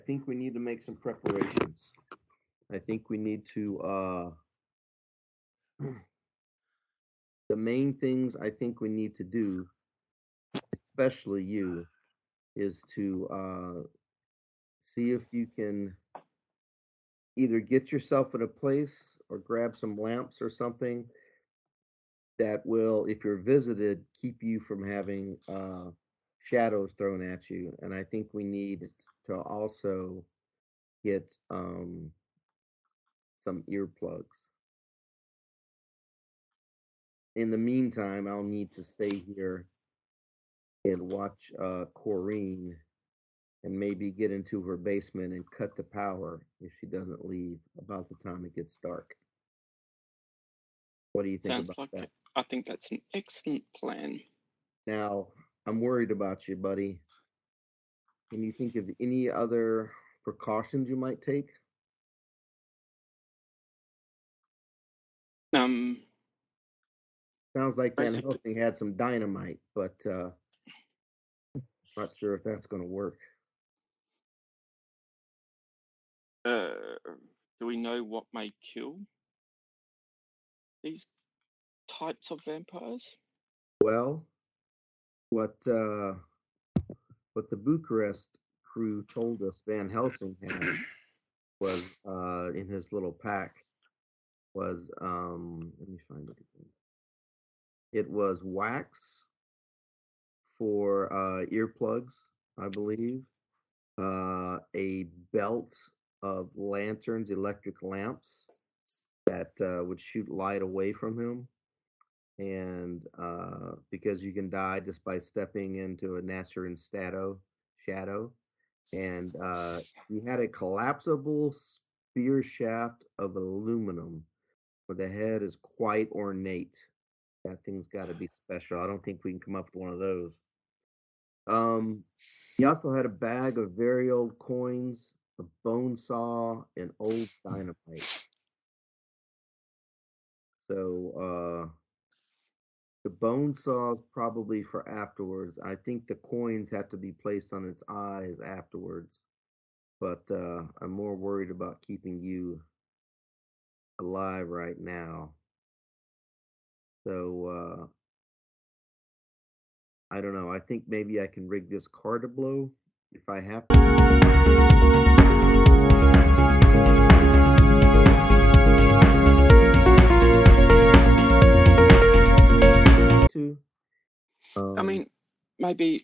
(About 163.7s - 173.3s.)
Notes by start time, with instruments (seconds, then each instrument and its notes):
Already playing: analog synth pad A#4 F#5 C#6
163.74 analog synth bass C#2, tine electric piano A#3 C#4 F#4 G#4, analog synth pad A#5, kick, closed hi-hat
163.86 analog synth bass C#2, closed hi-hat
163.98 analog synth bass C#2, kick, open hi-hat
164.10 analog synth bass C#2, tine electric piano A#3 C#4 F#4 A#4, closed hi-hat
164.22 analog synth bass C#2, kick, snare
164.34 analog synth bass C#2
164.46 analog synth bass C#2, tine electric piano A#3 C#4 F#4 G#4, open hi-hat
164.58 analog synth bass C#2, closed hi-hat
164.70 analog synth bass C#2, kick, closed hi-hat
164.82 analog synth bass C#2, tine electric piano A#3 C#4 F#4 A#4, closed hi-hat
164.94 analog synth bass C#2, open hi-hat
165.06 analog synth bass C#2, closed hi-hat
165.18 analog synth bass F#1, kick, snare
165.30 analog synth bass F#1, tine electric piano A#3 C#4 F#4 G#4, closed hi-hat
165.42 analog synth bass F#1, open hi-hat
165.54 analog synth bass F#1, closed hi-hat
165.66 analog synth bass C#2, tine electric piano C#3 G#3 C#4 F4 G#4, analog synth pad G#4 C#5 F5, kick, closed hi-hat
165.78 analog synth bass C#2, closed hi-hat
165.90 analog synth bass G#1, kick, open hi-hat
166.02 analog synth bass C#2, tine electric piano C#3 G#3 C#4 F4 A#4, closed hi-hat
166.14 analog synth bass C#2, kick, snare
166.26 analog synth bass C#2, closed hi-hat
166.38 analog synth bass C#2, tine electric piano C#3 G#3 C#4 F4 G#4, open hi-hat
166.50 analog synth bass C#2, closed hi-hat
166.62 analog synth bass G#1, kick, snare, closed hi-hat
166.74 analog synth bass G#1, tine electric piano C#3 G#3 C#4 F4 A#4, closed hi-hat
166.86 analog synth bass G#1, open hi-hat
166.98 analog synth bass G#1, closed hi-hat
167.10 analog synth bass C#2, kick, snare
167.22 analog synth bass C#2, tine electric piano C#3 G#3 C#4 F4 G#4, closed hi-hat
167.34 analog synth bass C#2, open hi-hat
167.46 analog synth bass C#2, closed hi-hat
167.58 analog synth bass G#1, tine electric piano C#3 G#3 C#4 F4 G#4, analog synth pad C#6, kick, closed hi-hat
167.70 analog synth bass G#1, closed hi-hat
167.82 analog synth bass G#1, kick, open hi-hat
167.94 analog synth bass G#1, tine electric piano C#3 G#3 C#4 F4 A#4, closed hi-hat
168.06 analog synth bass G#1, kick, snare
168.18 analog synth bass G#1, closed hi-hat
168.30 analog synth bass G#1, tine electric piano C#3 G#3 C#4 F4 G#4, open hi-hat
168.42 analog synth bass G#1, closed hi-hat
168.54 analog synth bass G#1, kick, closed hi-hat
168.66 analog synth bass G#1, tine electric piano C#3 G#3 C#4 F4 A#4, closed hi-hat
168.78 analog synth bass G#1, open hi-hat
168.90 analog synth bass G#1, closed hi-hat
169.02 analog synth bass C#2, kick, snare
169.14 analog synth bass C#2, tine electric piano C#3 G#3 C#4 F4 G#4, closed hi-hat
169.26 analog synth bass C#2, open hi-hat
169.38 analog synth bass C#2, closed hi-hat
169.50 analog synth bass A#1, tine electric piano A#2 A#3 C#4 F4 A#4, electric grand piano A#4, analog synth pad A#4 C#6, kick, closed hi-hat
169.62 analog synth bass A#1, closed hi-hat
169.74 analog synth bass F2, kick, open hi-hat
169.86 analog synth bass A#1, tine electric piano A#2 A#3 C#4 F4 C#5, electric grand piano F#4, closed hi-hat
169.98 analog synth bass A#1, kick, snare
170.10 analog synth bass A#1, electric grand piano F4, closed hi-hat
170.22 analog synth bass A#1, tine electric piano A#2 A#3 C#4 F4 A#4, open hi-hat
170.34 analog synth bass A#1, closed hi-hat
170.46 analog synth bass F1, kick, snare, closed hi-hat
170.58 analog synth bass F1, tine electric piano A#2 A#3 C#4 F4 C#5, closed hi-hat
170.70 analog synth bass F1, electric grand piano A#4, open hi-hat
170.82 analog synth bass F1, closed hi-hat
170.94 analog synth bass A#1, kick, snare, closed hi-hat
171.06 analog synth bass A#1, tine electric piano A#2 A#3 C#4 F4 A#4, closed hi-hat
171.18 analog synth bass A#1, open hi-hat
171.30 analog synth bass A#1, closed hi-hat
171.42 analog synth bass F2, tine electric piano A#2 A#3 C#4 F4 A#4, electric grand piano C#5, kick, closed hi-hat
171.54 analog synth bass F2, closed hi-hat
171.66 analog synth bass F2, kick, open hi-hat
171.78 analog synth bass F2, tine electric piano A#2 A#3 C#4 F4, electric grand piano A#4, closed hi-hat
171.90 analog synth bass F1, kick, snare, closed hi-hat
172.02 analog synth bass F1, electric grand piano A#4, closed hi-hat
172.14 analog synth bass F1, tine electric piano A#2 A#3 C#4 F4 A#4, open hi-hat
172.26 analog synth bass F1, closed hi-hat
172.38 analog synth bass F1, kick, closed hi-hat
172.50 analog synth bass F1, tine electric piano A#2 A#3 C#4 F4 C#5, closed hi-hat
172.62 analog synth bass F1, electric grand piano C#5, open hi-hat
172.74 analog synth bass F1, closed hi-hat
172.86 analog synth bass A#1, kick, snare, closed hi-hat
172.98 analog synth bass A#1, tine electric piano A#2 A#3 C#4 F4 A#4, closed hi-hat
173.10 analog synth bass A#1, open hi-hat
173.22 analog synth bass A#1, closed hi-hat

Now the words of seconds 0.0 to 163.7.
think we need to make some preparations. I think we need to. Uh, the main things I think we need to do, especially you, is to uh, see if you can either get yourself in a place or grab some lamps or something that will, if you're visited, keep you from having uh, shadows thrown at you. And I think we need to also get um, some earplugs. In the meantime, I'll need to stay here and watch uh, Corrine and maybe get into her basement and cut the power if she doesn't leave about the time it gets dark. What do you think Sounds about like that? I think that's an excellent plan. Now, I'm worried about you, buddy. Can you think of any other precautions you might take? Um, Sounds like Van Helsing had some dynamite, but uh, not sure if that's going to work. uh, do we know what may kill these types of vampires? Well, what uh, what the Bucharest crew told us Van Helsing had was uh, in his little pack was um, let me find it again. It was wax for uh, earplugs, I believe. Uh, a belt of lanterns, electric lamps that uh, would shoot light away from him and uh, because you can die just by stepping into a Nasserin stato shadow. And uh, he had a collapsible spear shaft of aluminum, where the head is quite ornate. That thing's got to be special. I don't think we can come up with one of those. Um, he also had a bag of very old coins, a bone saw, and old dynamite. So, uh, the bone saw is probably for afterwards. I think the coins have to be placed on its eyes afterwards. But uh, I'm more worried about keeping you alive right now. So uh, I don't know. I think maybe I can rig this car to blow if I have